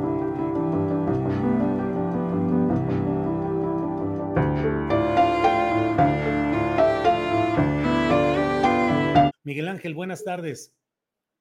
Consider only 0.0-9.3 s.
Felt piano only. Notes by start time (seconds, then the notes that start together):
Already playing: C2 G2 D4
0.03 E4
0.21 G4
0.39 E4
0.55 D4
0.73 G2
0.91 D4
1.07 C2
1.25 G2
1.43 B3
1.60 D4
1.78 G4
1.96 D4
2.14 B3
2.32 G2
2.52 B3
2.69 C2
2.88 G2
3.07 D4
3.26 E4
3.44 G4
3.63 E4
3.82 D4
4.01 G2
4.19 D4
4.36 D2
4.64 A3
4.90 A2 D5
5.17 D4 F5
5.44 A3 G5
5.71 A2
5.98 D2 F5
6.25 A3
6.52 A2
6.78 D4 E5
7.05 A3 F5
7.32 A2
7.57 D2
7.84 B3
8.10 D3 D5
8.37 D4
8.63 B3 G5
8.90 D3
9.15 D2 F5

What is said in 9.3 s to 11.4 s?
Miguel Ángel, buenas tardes.